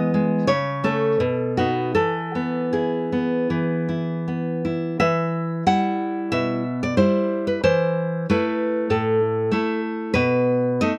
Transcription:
0, 0, Header, 1, 2, 480
1, 0, Start_track
1, 0, Key_signature, 4, "major"
1, 0, Tempo, 717703
1, 1306, Time_signature, 4, 2, 24, 8
1, 1306, Tempo, 774194
1, 2746, Tempo, 738007
1, 3226, Key_signature, 1, "minor"
1, 3226, Tempo, 654308
1, 5146, Tempo, 630915
1, 7066, Tempo, 658617
1, 7668, End_track
2, 0, Start_track
2, 0, Title_t, "Nylon-string guitar"
2, 0, Program_c, 0, 24
2, 0, Note_on_c, 0, 52, 61
2, 0, Note_on_c, 0, 56, 42
2, 0, Note_on_c, 0, 59, 40
2, 0, Note_on_c, 0, 75, 70
2, 86, Note_off_c, 0, 56, 0
2, 94, Note_on_c, 0, 56, 38
2, 301, Note_off_c, 0, 52, 0
2, 309, Note_off_c, 0, 75, 0
2, 317, Note_on_c, 0, 73, 69
2, 321, Note_on_c, 0, 49, 50
2, 327, Note_off_c, 0, 56, 0
2, 332, Note_off_c, 0, 59, 0
2, 552, Note_off_c, 0, 73, 0
2, 560, Note_on_c, 0, 57, 38
2, 561, Note_on_c, 0, 61, 40
2, 564, Note_on_c, 0, 69, 60
2, 783, Note_off_c, 0, 57, 0
2, 783, Note_off_c, 0, 61, 0
2, 792, Note_off_c, 0, 49, 0
2, 802, Note_on_c, 0, 47, 49
2, 1032, Note_off_c, 0, 69, 0
2, 1052, Note_on_c, 0, 66, 58
2, 1061, Note_on_c, 0, 59, 37
2, 1067, Note_on_c, 0, 63, 39
2, 1284, Note_off_c, 0, 59, 0
2, 1287, Note_off_c, 0, 47, 0
2, 1287, Note_off_c, 0, 63, 0
2, 1294, Note_off_c, 0, 66, 0
2, 1301, Note_on_c, 0, 69, 66
2, 1308, Note_on_c, 0, 52, 45
2, 1553, Note_on_c, 0, 59, 33
2, 1758, Note_off_c, 0, 69, 0
2, 1786, Note_on_c, 0, 68, 45
2, 1790, Note_on_c, 0, 64, 34
2, 2025, Note_off_c, 0, 59, 0
2, 2032, Note_on_c, 0, 59, 36
2, 2243, Note_off_c, 0, 52, 0
2, 2266, Note_on_c, 0, 52, 38
2, 2497, Note_off_c, 0, 64, 0
2, 2504, Note_on_c, 0, 64, 33
2, 2725, Note_off_c, 0, 68, 0
2, 2739, Note_off_c, 0, 59, 0
2, 2747, Note_on_c, 0, 59, 33
2, 2980, Note_off_c, 0, 64, 0
2, 2988, Note_on_c, 0, 64, 36
2, 3199, Note_off_c, 0, 52, 0
2, 3212, Note_off_c, 0, 64, 0
2, 3215, Note_on_c, 0, 76, 77
2, 3219, Note_on_c, 0, 52, 55
2, 3226, Note_off_c, 0, 59, 0
2, 3674, Note_off_c, 0, 76, 0
2, 3681, Note_off_c, 0, 52, 0
2, 3704, Note_on_c, 0, 55, 39
2, 3705, Note_on_c, 0, 78, 75
2, 3708, Note_on_c, 0, 64, 41
2, 4169, Note_off_c, 0, 78, 0
2, 4182, Note_on_c, 0, 76, 74
2, 4187, Note_on_c, 0, 47, 45
2, 4404, Note_off_c, 0, 55, 0
2, 4406, Note_off_c, 0, 64, 0
2, 4535, Note_off_c, 0, 76, 0
2, 4558, Note_on_c, 0, 74, 64
2, 4658, Note_off_c, 0, 47, 0
2, 4662, Note_on_c, 0, 72, 70
2, 4666, Note_off_c, 0, 74, 0
2, 4668, Note_on_c, 0, 55, 38
2, 4669, Note_on_c, 0, 64, 47
2, 5009, Note_off_c, 0, 72, 0
2, 5029, Note_on_c, 0, 71, 59
2, 5115, Note_off_c, 0, 55, 0
2, 5115, Note_off_c, 0, 64, 0
2, 5146, Note_off_c, 0, 71, 0
2, 5149, Note_on_c, 0, 72, 74
2, 5150, Note_on_c, 0, 52, 59
2, 5614, Note_off_c, 0, 72, 0
2, 5620, Note_off_c, 0, 52, 0
2, 5652, Note_on_c, 0, 57, 40
2, 5652, Note_on_c, 0, 71, 68
2, 5659, Note_on_c, 0, 64, 47
2, 6101, Note_off_c, 0, 71, 0
2, 6112, Note_on_c, 0, 45, 46
2, 6114, Note_on_c, 0, 69, 60
2, 6325, Note_off_c, 0, 57, 0
2, 6329, Note_off_c, 0, 64, 0
2, 6570, Note_off_c, 0, 45, 0
2, 6580, Note_on_c, 0, 57, 44
2, 6592, Note_on_c, 0, 64, 48
2, 6795, Note_off_c, 0, 69, 0
2, 7035, Note_off_c, 0, 57, 0
2, 7041, Note_off_c, 0, 64, 0
2, 7052, Note_on_c, 0, 71, 73
2, 7062, Note_on_c, 0, 47, 56
2, 7521, Note_off_c, 0, 71, 0
2, 7531, Note_off_c, 0, 47, 0
2, 7543, Note_on_c, 0, 75, 78
2, 7549, Note_on_c, 0, 57, 40
2, 7549, Note_on_c, 0, 63, 47
2, 7668, Note_off_c, 0, 57, 0
2, 7668, Note_off_c, 0, 63, 0
2, 7668, Note_off_c, 0, 75, 0
2, 7668, End_track
0, 0, End_of_file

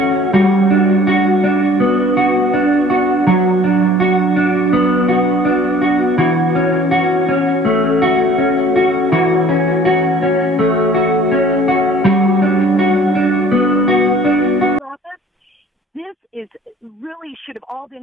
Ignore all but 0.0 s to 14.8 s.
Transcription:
0, 0, Header, 1, 2, 480
1, 0, Start_track
1, 0, Tempo, 731707
1, 223, Time_signature, 4, 2, 24, 8
1, 9700, End_track
2, 0, Start_track
2, 0, Title_t, "Clean electric guitar"
2, 0, Program_c, 0, 27
2, 0, Note_on_c, 0, 52, 90
2, 0, Note_on_c, 0, 57, 71
2, 0, Note_on_c, 0, 61, 67
2, 0, Note_on_c, 0, 66, 64
2, 216, Note_off_c, 0, 52, 0
2, 219, Note_off_c, 0, 66, 0
2, 219, Note_on_c, 0, 55, 85
2, 222, Note_on_c, 0, 66, 74
2, 269, Note_off_c, 0, 57, 0
2, 269, Note_off_c, 0, 61, 0
2, 462, Note_on_c, 0, 62, 61
2, 700, Note_off_c, 0, 66, 0
2, 702, Note_on_c, 0, 66, 76
2, 940, Note_off_c, 0, 62, 0
2, 943, Note_on_c, 0, 62, 64
2, 1182, Note_on_c, 0, 59, 65
2, 1420, Note_off_c, 0, 66, 0
2, 1423, Note_on_c, 0, 66, 68
2, 1661, Note_off_c, 0, 62, 0
2, 1664, Note_on_c, 0, 62, 62
2, 1900, Note_off_c, 0, 66, 0
2, 1902, Note_on_c, 0, 66, 63
2, 2141, Note_off_c, 0, 55, 0
2, 2143, Note_on_c, 0, 54, 84
2, 2146, Note_off_c, 0, 66, 0
2, 2148, Note_on_c, 0, 66, 73
2, 2385, Note_off_c, 0, 62, 0
2, 2388, Note_on_c, 0, 62, 59
2, 2621, Note_off_c, 0, 66, 0
2, 2624, Note_on_c, 0, 66, 81
2, 2854, Note_off_c, 0, 62, 0
2, 2862, Note_on_c, 0, 62, 67
2, 3099, Note_off_c, 0, 59, 0
2, 3102, Note_on_c, 0, 59, 75
2, 3333, Note_off_c, 0, 66, 0
2, 3335, Note_on_c, 0, 66, 64
2, 3567, Note_off_c, 0, 62, 0
2, 3575, Note_on_c, 0, 62, 60
2, 3812, Note_off_c, 0, 66, 0
2, 3815, Note_on_c, 0, 66, 63
2, 4051, Note_off_c, 0, 54, 0
2, 4054, Note_off_c, 0, 66, 0
2, 4054, Note_on_c, 0, 52, 89
2, 4057, Note_on_c, 0, 66, 66
2, 4107, Note_off_c, 0, 62, 0
2, 4110, Note_off_c, 0, 59, 0
2, 4298, Note_on_c, 0, 61, 58
2, 4532, Note_off_c, 0, 66, 0
2, 4535, Note_on_c, 0, 66, 74
2, 4771, Note_off_c, 0, 61, 0
2, 4779, Note_on_c, 0, 61, 62
2, 5017, Note_on_c, 0, 57, 67
2, 5258, Note_off_c, 0, 66, 0
2, 5261, Note_on_c, 0, 66, 76
2, 5490, Note_off_c, 0, 61, 0
2, 5498, Note_on_c, 0, 61, 60
2, 5742, Note_off_c, 0, 66, 0
2, 5745, Note_on_c, 0, 66, 69
2, 5980, Note_off_c, 0, 52, 0
2, 5983, Note_off_c, 0, 66, 0
2, 5983, Note_on_c, 0, 52, 86
2, 5985, Note_on_c, 0, 66, 78
2, 6217, Note_off_c, 0, 61, 0
2, 6225, Note_on_c, 0, 61, 62
2, 6460, Note_off_c, 0, 66, 0
2, 6463, Note_on_c, 0, 66, 77
2, 6699, Note_off_c, 0, 61, 0
2, 6706, Note_on_c, 0, 61, 68
2, 6938, Note_off_c, 0, 57, 0
2, 6946, Note_on_c, 0, 57, 69
2, 7177, Note_off_c, 0, 66, 0
2, 7180, Note_on_c, 0, 66, 64
2, 7415, Note_off_c, 0, 61, 0
2, 7423, Note_on_c, 0, 61, 70
2, 7660, Note_off_c, 0, 66, 0
2, 7662, Note_on_c, 0, 66, 69
2, 7898, Note_off_c, 0, 52, 0
2, 7901, Note_on_c, 0, 55, 95
2, 7903, Note_off_c, 0, 66, 0
2, 7905, Note_on_c, 0, 66, 81
2, 7951, Note_off_c, 0, 61, 0
2, 7952, Note_off_c, 0, 57, 0
2, 8146, Note_on_c, 0, 62, 62
2, 8386, Note_off_c, 0, 66, 0
2, 8389, Note_on_c, 0, 66, 80
2, 8625, Note_off_c, 0, 62, 0
2, 8627, Note_on_c, 0, 62, 65
2, 8866, Note_on_c, 0, 59, 69
2, 9102, Note_off_c, 0, 66, 0
2, 9104, Note_on_c, 0, 66, 70
2, 9342, Note_off_c, 0, 62, 0
2, 9345, Note_on_c, 0, 62, 64
2, 9583, Note_off_c, 0, 66, 0
2, 9585, Note_on_c, 0, 66, 63
2, 9700, Note_off_c, 0, 55, 0
2, 9700, Note_off_c, 0, 59, 0
2, 9700, Note_off_c, 0, 62, 0
2, 9700, Note_off_c, 0, 66, 0
2, 9700, End_track
0, 0, End_of_file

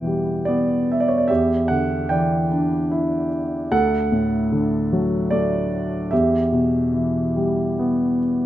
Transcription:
0, 0, Header, 1, 2, 480
1, 0, Start_track
1, 0, Key_signature, 1, "minor"
1, 0, Tempo, 818554
1, 761, Time_signature, 3, 2, 24, 8
1, 1239, Tempo, 800000
1, 3639, Tempo, 840336
1, 4979, End_track
2, 0, Start_track
2, 0, Title_t, "Grand piano"
2, 0, Program_c, 0, 0
2, 0, Control_c, 0, 64, 127
2, 0, Note_on_c, 0, 40, 47
2, 0, Note_on_c, 0, 47, 39
2, 0, Note_on_c, 0, 52, 38
2, 0, Note_on_c, 0, 71, 42
2, 0, Note_on_c, 0, 79, 64
2, 38, Note_on_c, 0, 55, 38
2, 257, Note_off_c, 0, 71, 0
2, 266, Note_on_c, 0, 74, 57
2, 283, Note_on_c, 0, 59, 44
2, 307, Note_off_c, 0, 79, 0
2, 499, Note_off_c, 0, 47, 0
2, 537, Note_on_c, 0, 76, 51
2, 552, Note_off_c, 0, 74, 0
2, 588, Note_on_c, 0, 74, 51
2, 597, Note_off_c, 0, 76, 0
2, 635, Note_on_c, 0, 73, 52
2, 648, Note_off_c, 0, 74, 0
2, 692, Note_on_c, 0, 74, 47
2, 698, Note_off_c, 0, 73, 0
2, 737, Note_off_c, 0, 40, 0
2, 738, Note_off_c, 0, 52, 0
2, 739, Note_off_c, 0, 55, 0
2, 748, Note_off_c, 0, 59, 0
2, 748, Note_on_c, 0, 76, 62
2, 753, Note_off_c, 0, 74, 0
2, 760, Note_on_c, 0, 67, 44
2, 764, Note_on_c, 0, 40, 50
2, 770, Control_c, 0, 64, 0
2, 882, Control_c, 0, 64, 127
2, 985, Note_on_c, 0, 78, 63
2, 1001, Note_on_c, 0, 50, 37
2, 1002, Note_off_c, 0, 76, 0
2, 1227, Note_on_c, 0, 79, 60
2, 1237, Note_on_c, 0, 52, 39
2, 1237, Note_on_c, 0, 74, 41
2, 1239, Note_off_c, 0, 78, 0
2, 1457, Note_off_c, 0, 67, 0
2, 1479, Note_on_c, 0, 62, 45
2, 1719, Note_on_c, 0, 64, 47
2, 1932, Note_off_c, 0, 79, 0
2, 1937, Note_off_c, 0, 74, 0
2, 1938, Note_off_c, 0, 50, 0
2, 2179, Note_off_c, 0, 52, 0
2, 2181, Note_off_c, 0, 62, 0
2, 2182, Note_off_c, 0, 40, 0
2, 2188, Note_off_c, 0, 64, 0
2, 2201, Note_on_c, 0, 78, 74
2, 2202, Note_on_c, 0, 69, 54
2, 2203, Note_on_c, 0, 38, 51
2, 2211, Control_c, 0, 64, 0
2, 2324, Control_c, 0, 64, 127
2, 2444, Note_on_c, 0, 45, 40
2, 2685, Note_on_c, 0, 50, 45
2, 2926, Note_on_c, 0, 54, 47
2, 3135, Note_off_c, 0, 69, 0
2, 3154, Note_on_c, 0, 74, 64
2, 3163, Note_on_c, 0, 57, 46
2, 3188, Note_off_c, 0, 78, 0
2, 3374, Note_off_c, 0, 45, 0
2, 3616, Note_off_c, 0, 38, 0
2, 3616, Note_off_c, 0, 50, 0
2, 3620, Note_off_c, 0, 54, 0
2, 3627, Note_off_c, 0, 57, 0
2, 3636, Note_on_c, 0, 76, 60
2, 3645, Note_on_c, 0, 40, 53
2, 3648, Control_c, 0, 64, 0
2, 3649, Note_on_c, 0, 67, 41
2, 3651, Note_off_c, 0, 74, 0
2, 3763, Control_c, 0, 64, 127
2, 3873, Note_on_c, 0, 47, 42
2, 4110, Note_on_c, 0, 52, 39
2, 4355, Note_on_c, 0, 55, 43
2, 4599, Note_on_c, 0, 59, 41
2, 4814, Note_off_c, 0, 76, 0
2, 4817, Note_off_c, 0, 47, 0
2, 4821, Note_off_c, 0, 67, 0
2, 4979, Note_off_c, 0, 40, 0
2, 4979, Note_off_c, 0, 52, 0
2, 4979, Note_off_c, 0, 55, 0
2, 4979, Note_off_c, 0, 59, 0
2, 4979, End_track
0, 0, End_of_file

